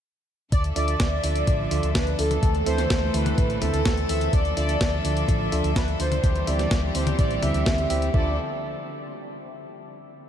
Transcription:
0.52 D2 D3 F3 A4 D5 E5, kick, closed hi-hat
0.64 closed hi-hat
0.76 D2 D3 D4 F4 A4 D5 E5, open hi-hat
0.88 closed hi-hat
1.00 D2, kick, snare, closed hi-hat
1.24 D2 D3 D4 F4 A4 D5 E5, open hi-hat
1.36 closed hi-hat
1.47 A1, kick, closed hi-hat
1.71 D2 D3 D4 F4 A4 E5, open hi-hat
1.83 D2, closed hi-hat
1.95 D2 B4, kick, snare, closed hi-hat
2.07 closed hi-hat
2.19 D2 D4 F4 A4 E5, open hi-hat
2.31 closed hi-hat, high tom
2.43 D2 E3 A3 C4, kick, closed hi-hat
2.55 closed hi-hat
2.66 D2 D3 C4 E4 A4 C5 E5, open hi-hat
2.78 snare, closed hi-hat
2.90 D2, kick, snare, closed hi-hat
3.14 D2 D3 C4 E4 A4 B4 E5, open hi-hat
3.26 closed hi-hat, high tom
3.38 A1, kick, closed hi-hat
3.50 closed hi-hat
3.62 D2 D3 C4 E4 A4 E5, open hi-hat, high tom
3.74 D2, closed hi-hat
3.86 D2, kick, snare, closed hi-hat
3.97 closed hi-hat
4.09 D2 C4 E4 A4 E5, open hi-hat
4.21 closed hi-hat
4.33 D2 D3 F3 D5 E5, kick, closed hi-hat
4.45 closed hi-hat
4.57 D2 D3 D4 F4 A4 D5 E5, open hi-hat
4.69 closed hi-hat
4.81 D2, kick, snare, closed hi-hat
5.04 D2 D3 D4 F4 A4 D5 E5, open hi-hat
5.17 closed hi-hat
5.28 A1, kick, closed hi-hat
5.52 D2 D3 D4 F4 A4 E5, open hi-hat
5.64 D2, closed hi-hat
5.76 D2 B4, kick, snare, closed hi-hat
5.88 closed hi-hat
6.00 D2 D4 F4 A4 C5 E5, open hi-hat
6.12 closed hi-hat, high tom
6.23 D2 E3 G3 C4 G4, kick, closed hi-hat
6.36 closed hi-hat
6.47 D2 D3 C4 E4 G4 D5 E5, open hi-hat
6.59 snare, closed hi-hat
6.71 D2, kick, snare, closed hi-hat
6.95 D2 D3 C4 E4 G4 C5 E5, open hi-hat
7.07 closed hi-hat, high tom
7.19 A1 D5, kick, closed hi-hat
7.31 closed hi-hat
7.42 D2 D3 C4 E4 G4 E5, open hi-hat, high tom
7.54 D2, closed hi-hat
7.66 D2, kick, snare, closed hi-hat
7.78 closed hi-hat
7.90 D2 C4 E4 G4 E5, open hi-hat
8.02 closed hi-hat
8.14 D2 D3 F3 D4 E4 F4 A4 D5 E5, kick

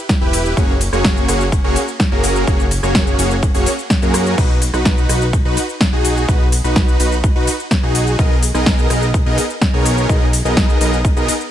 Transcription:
0.09 kick, snare, ride, shaker
0.21 E1 E4 G4 B4
0.33 open hi-hat, ride, shaker
0.46 shaker
0.57 F#1 A#3 C#4 F#4 G#4 C#5, kick, ride, shaker
0.81 open hi-hat, ride, shaker
0.93 F#1 A#3 C#4 F#4 G#4 C#5, cross-stick, shaker
1.04 kick, snare, ride, shaker
1.17 shaker
1.28 F#1 A#3 C#4 F#4 G#4 C#5, cross-stick, open hi-hat, ride, shaker
1.41 shaker
1.52 kick, ride, shaker
1.64 F#1 A#3 C#4 F#4 G#4 C#5
1.76 open hi-hat, ride, shaker
1.88 shaker
2.00 kick, snare, ride, shaker
2.12 F#1 A#3 C#4 F#4 G#4 A#4
2.24 open hi-hat, ride, shaker
2.36 shaker
2.47 F#1 A#3 C#4 F#4 G#4 C#5, kick, ride, shaker
2.60 shaker
2.71 open hi-hat, ride, shaker
2.83 F#1 A#3 C#4 F#4 G#4 C#5, cross-stick, shaker
2.95 kick, snare, ride, shaker
3.07 shaker
3.19 F#1 A#3 C#4 F#4 G#4 C#5, open hi-hat, ride, shaker
3.31 shaker
3.43 kick, ride, shaker
3.55 F#1 A#3 C#4 F#4 G#4 C#5, open hi-hat, shaker
3.66 open hi-hat, ride, shaker
3.79 shaker
3.90 kick, snare, ride, shaker
4.02 F#2 A#3 C#4 F#4 G#4 A#4, shaker
4.14 cross-stick, open hi-hat, ride, shaker
4.26 shaker
4.38 B1 D#4 F#4, kick, crash, ride, shaker
4.62 open hi-hat, ride, shaker
4.74 B1 D#4 F#4 B4, cross-stick, shaker
4.85 kick, snare, ride, shaker
4.98 shaker
5.09 B1 D#4 F#4 B4, cross-stick, open hi-hat, ride, shaker
5.22 shaker
5.33 kick, ride, shaker
5.45 B1 D#4 F#4 B4
5.57 open hi-hat, ride, shaker
5.69 shaker
5.81 kick, snare, ride, shaker
5.93 B1 D#4 F#4 G#4
6.05 open hi-hat, ride, shaker
6.17 shaker
6.29 B1 D#4 F#4 B4, kick, ride, shaker
6.52 open hi-hat, ride, shaker
6.64 B1 D#4 F#4 B4, shaker
6.76 kick, snare, ride, shaker
6.88 shaker
7.00 B1 D#4 F#4 B4, open hi-hat, ride, shaker
7.12 shaker
7.24 kick, ride, shaker
7.36 B1 D#4 F#4 B4
7.47 open hi-hat, ride, shaker
7.60 shaker
7.71 kick, snare, ride, shaker
7.83 B1 D#4 F#4 G#4
7.95 open hi-hat, ride, shaker
8.07 shaker
8.19 B1 B3 D#4 G#4 A#4 D#5, kick, ride, shaker
8.43 open hi-hat, ride, shaker
8.55 B1 B3 D#4 G#4 A#4 D#5, cross-stick, shaker
8.66 kick, snare, ride, shaker
8.79 shaker
8.90 B1 B3 D#4 G#4 A#4 D#5, cross-stick, open hi-hat, ride, shaker
9.03 shaker
9.14 kick, ride, shaker
9.26 B1 B3 D#4 G#4 A#4 D#5
9.38 open hi-hat, ride, shaker
9.50 shaker
9.62 kick, snare, ride, shaker
9.74 B1 B3 D#4 G#4 A#4 C#5
9.86 open hi-hat, ride, shaker
9.98 shaker
10.09 B1 B3 D#4 G#4 A#4 D#5, kick, ride, shaker
10.33 open hi-hat, ride, shaker
10.45 B1 B3 D#4 G#4 A#4 D#5, shaker
10.57 kick, snare, ride, shaker
10.69 shaker
10.81 B1 B3 D#4 G#4 A#4 D#5, open hi-hat, ride, shaker
10.93 shaker
11.05 kick, ride, shaker
11.16 B1 B3 D#4 G#4 A#4 D#5, shaker
11.28 open hi-hat, ride, shaker
11.41 shaker

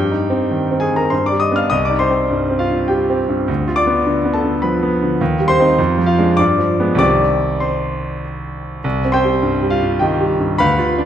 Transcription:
Already playing: G2 G4 G5
0.11 D#4
0.30 C4
0.51 D#3
0.71 C4
0.80 G#4 G#5
0.91 D#3
0.96 A#4 A#5
1.10 G2 C5 C6
1.26 D5 D6
1.32 G3
1.40 D#5 D#6
1.51 B3 D4
1.56 F5 F6
1.70 C2 D#5 D#6
1.85 D5 D6
1.90 D#4
1.99 C5 C6
2.10 C4
2.30 G2
2.50 C4
2.59 F4 F5
2.70 G2
2.88 G3 G4 G5
3.10 C4
3.29 G2
3.48 D2
3.68 F4
3.76 D5 D6
3.87 B3
4.07 D3
4.25 B3
4.33 A4 A5
4.44 D3
4.62 F3 B4 B5
4.83 B3
5.02 D3
5.21 D#2
5.40 G3
5.48 C5 C6
5.60 C4 D#4
5.79 F2
5.98 F3
6.06 F4 F5
6.18 G#3 D4
6.37 G2 D5 D6
6.58 F3
6.80 G#3 B3
6.95 C2 D#3 G3 C4 D6
7.00 D5
7.60 C5 C6
8.84 C2
9.05 C4
9.12 C5 G5 C6
9.24 G3
9.43 G2
9.62 G3
9.70 F4 F5
9.82 G2
9.99 D#3 G4 D#5 G5
10.20 G3
10.40 G2
10.58 D2 B4 F5 B5
10.78 F4
10.98 D4

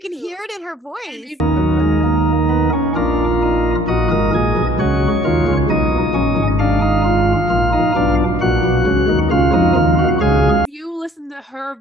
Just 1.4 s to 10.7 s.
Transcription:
Already playing: D#2 D#3 D#4 A#4
1.57 F#3
1.80 G#3
2.04 A#3
2.49 B3
2.73 C#4
2.96 A#1 A#2 D4 F4 A#4
3.42 D#4
3.88 A#1 A#2 F#4 D#5
4.11 G#1 G#2 A#4
4.34 A#1 A#2 G#4
4.57 B1 B2
4.79 C#2 C#3 F#4 C#5
5.25 D#2 D#3 F4
5.48 C#2 C#3
5.70 B1 B2 D#4 D#5
6.14 A#1 A#2 C#4
6.38 G#1 G#2
6.59 D4 F5
6.81 D#4
7.04 F4
7.50 A#1 A#2 F4
7.73 D#4
7.96 B1 B2 D4
8.41 A#1 A#2 F#4 F#5
8.64 B1 B2
8.86 C#2 C#3
9.08 D#2 D#3
9.31 C#2 C#3 F4 F5
9.53 F2 F3 D#4
9.75 D#2 D#3 F4
9.99 F#4
10.21 C#2 C#3 G#4 F5

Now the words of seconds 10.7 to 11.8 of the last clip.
you listen to her